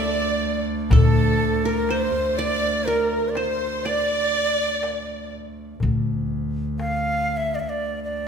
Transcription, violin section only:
0, 0, Header, 1, 2, 480
1, 0, Start_track
1, 0, Tempo, 981997
1, 443, Time_signature, 10, 3, 24, 8
1, 4045, End_track
2, 0, Start_track
2, 0, Title_t, "Violin section"
2, 0, Program_c, 0, 48
2, 0, Note_on_c, 0, 74, 88
2, 308, Note_off_c, 0, 74, 0
2, 443, Note_on_c, 0, 69, 77
2, 783, Note_off_c, 0, 69, 0
2, 807, Note_on_c, 0, 70, 65
2, 919, Note_on_c, 0, 72, 71
2, 925, Note_off_c, 0, 70, 0
2, 1155, Note_on_c, 0, 74, 83
2, 1161, Note_off_c, 0, 72, 0
2, 1399, Note_off_c, 0, 74, 0
2, 1402, Note_on_c, 0, 70, 67
2, 1641, Note_on_c, 0, 72, 77
2, 1642, Note_off_c, 0, 70, 0
2, 1865, Note_off_c, 0, 72, 0
2, 1881, Note_on_c, 0, 74, 93
2, 2602, Note_off_c, 0, 74, 0
2, 4045, End_track
0, 0, End_of_file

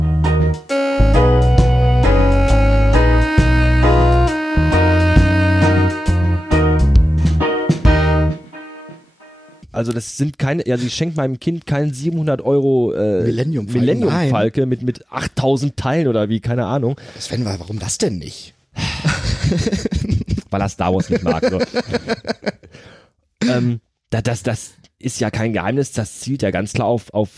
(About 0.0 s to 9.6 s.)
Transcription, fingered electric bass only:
0, 0, Header, 1, 2, 480
1, 0, Start_track
1, 0, Key_signature, -6, "minor"
1, 0, Tempo, 894988
1, 371, Time_signature, 4, 2, 24, 8
1, 5162, End_track
2, 0, Start_track
2, 0, Title_t, "Fingered electric bass"
2, 0, Program_c, 0, 33
2, 0, Note_on_c, 0, 39, 102
2, 268, Note_off_c, 0, 39, 0
2, 532, Note_on_c, 0, 32, 109
2, 611, Note_off_c, 0, 32, 0
2, 618, Note_on_c, 0, 35, 96
2, 843, Note_off_c, 0, 35, 0
2, 850, Note_on_c, 0, 35, 106
2, 1079, Note_off_c, 0, 35, 0
2, 1103, Note_on_c, 0, 30, 92
2, 1326, Note_off_c, 0, 30, 0
2, 1339, Note_on_c, 0, 32, 99
2, 1564, Note_off_c, 0, 32, 0
2, 1578, Note_on_c, 0, 34, 83
2, 1720, Note_off_c, 0, 34, 0
2, 1816, Note_on_c, 0, 35, 95
2, 2272, Note_off_c, 0, 35, 0
2, 2450, Note_on_c, 0, 39, 99
2, 2530, Note_off_c, 0, 39, 0
2, 2538, Note_on_c, 0, 41, 86
2, 2763, Note_off_c, 0, 41, 0
2, 2771, Note_on_c, 0, 42, 102
2, 3145, Note_off_c, 0, 42, 0
2, 3260, Note_on_c, 0, 41, 99
2, 3401, Note_off_c, 0, 41, 0
2, 3497, Note_on_c, 0, 39, 93
2, 3639, Note_off_c, 0, 39, 0
2, 3650, Note_on_c, 0, 37, 93
2, 3730, Note_off_c, 0, 37, 0
2, 3734, Note_on_c, 0, 39, 93
2, 3961, Note_off_c, 0, 39, 0
2, 4213, Note_on_c, 0, 39, 90
2, 4435, Note_off_c, 0, 39, 0
2, 5162, End_track
0, 0, End_of_file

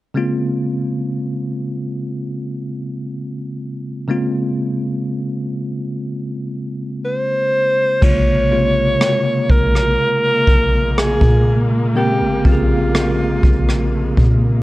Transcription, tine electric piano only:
0, 0, Header, 1, 2, 480
1, 0, Start_track
1, 0, Key_signature, -5, "minor"
1, 0, Tempo, 983607
1, 76, Time_signature, 4, 2, 24, 8
1, 7135, End_track
2, 0, Start_track
2, 0, Title_t, "Tine electric piano"
2, 0, Program_c, 0, 4
2, 70, Note_on_c, 0, 49, 69
2, 73, Note_on_c, 0, 56, 62
2, 77, Note_on_c, 0, 58, 62
2, 80, Note_on_c, 0, 60, 64
2, 85, Note_on_c, 0, 65, 76
2, 164, Control_c, 0, 64, 127
2, 1973, Note_off_c, 0, 49, 0
2, 1975, Note_off_c, 0, 56, 0
2, 1977, Note_off_c, 0, 58, 0
2, 1978, Note_off_c, 0, 60, 0
2, 1980, Note_off_c, 0, 65, 0
2, 1989, Note_on_c, 0, 49, 70
2, 1993, Note_on_c, 0, 56, 64
2, 1997, Note_on_c, 0, 58, 64
2, 2000, Note_on_c, 0, 60, 67
2, 2004, Note_on_c, 0, 65, 76
2, 3893, Note_off_c, 0, 49, 0
2, 3895, Note_off_c, 0, 56, 0
2, 3897, Note_off_c, 0, 58, 0
2, 3898, Note_off_c, 0, 60, 0
2, 3900, Note_off_c, 0, 65, 0
2, 3912, Note_on_c, 0, 49, 71
2, 3913, Note_on_c, 0, 56, 67
2, 3914, Note_on_c, 0, 58, 66
2, 3917, Note_on_c, 0, 48, 66
2, 3919, Note_on_c, 0, 65, 77
2, 3922, Control_c, 0, 64, 0
2, 4006, Control_c, 0, 64, 127
2, 4081, Note_off_c, 0, 49, 0
2, 4082, Note_off_c, 0, 56, 0
2, 4082, Note_off_c, 0, 58, 0
2, 4084, Note_off_c, 0, 48, 0
2, 4084, Note_off_c, 0, 65, 0
2, 4152, Note_on_c, 0, 49, 69
2, 4153, Note_on_c, 0, 56, 62
2, 4155, Note_on_c, 0, 58, 65
2, 4157, Note_on_c, 0, 48, 65
2, 4159, Note_on_c, 0, 65, 74
2, 4823, Note_off_c, 0, 49, 0
2, 4824, Note_off_c, 0, 56, 0
2, 4825, Note_off_c, 0, 58, 0
2, 4826, Note_off_c, 0, 48, 0
2, 4827, Note_off_c, 0, 65, 0
2, 5833, Note_on_c, 0, 49, 74
2, 5834, Note_on_c, 0, 56, 69
2, 5836, Note_on_c, 0, 58, 65
2, 5840, Note_on_c, 0, 60, 67
2, 5840, Note_on_c, 0, 70, 79
2, 6002, Note_off_c, 0, 49, 0
2, 6002, Note_off_c, 0, 56, 0
2, 6003, Note_off_c, 0, 58, 0
2, 6005, Note_off_c, 0, 60, 0
2, 6005, Note_off_c, 0, 70, 0
2, 6071, Note_on_c, 0, 49, 74
2, 6073, Note_on_c, 0, 56, 62
2, 6075, Note_on_c, 0, 58, 62
2, 6078, Note_on_c, 0, 60, 62
2, 6079, Note_on_c, 0, 67, 62
2, 6109, Note_off_c, 0, 67, 0
2, 6111, Note_on_c, 0, 68, 82
2, 6743, Note_off_c, 0, 49, 0
2, 6744, Note_off_c, 0, 56, 0
2, 6745, Note_off_c, 0, 58, 0
2, 6746, Note_off_c, 0, 60, 0
2, 6763, Note_off_c, 0, 68, 0
2, 7135, End_track
0, 0, End_of_file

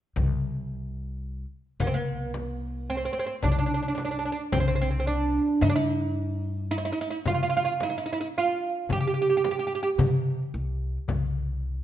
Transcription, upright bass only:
0, 0, Header, 1, 2, 480
1, 0, Start_track
1, 0, Tempo, 1092896
1, 72, Time_signature, 10, 3, 24, 8
1, 5200, End_track
2, 0, Start_track
2, 0, Title_t, "Upright bass"
2, 0, Program_c, 0, 32
2, 72, Note_on_c, 0, 36, 102
2, 631, Note_off_c, 0, 36, 0
2, 789, Note_on_c, 0, 36, 90
2, 1349, Note_off_c, 0, 36, 0
2, 1508, Note_on_c, 0, 36, 85
2, 1881, Note_off_c, 0, 36, 0
2, 1987, Note_on_c, 0, 36, 100
2, 2360, Note_off_c, 0, 36, 0
2, 2467, Note_on_c, 0, 43, 105
2, 3027, Note_off_c, 0, 43, 0
2, 3189, Note_on_c, 0, 48, 85
2, 3748, Note_off_c, 0, 48, 0
2, 3910, Note_on_c, 0, 48, 86
2, 4282, Note_off_c, 0, 48, 0
2, 4386, Note_on_c, 0, 48, 98
2, 4573, Note_off_c, 0, 48, 0
2, 4629, Note_on_c, 0, 36, 91
2, 4815, Note_off_c, 0, 36, 0
2, 4868, Note_on_c, 0, 36, 90
2, 5200, Note_off_c, 0, 36, 0
2, 5200, End_track
0, 0, End_of_file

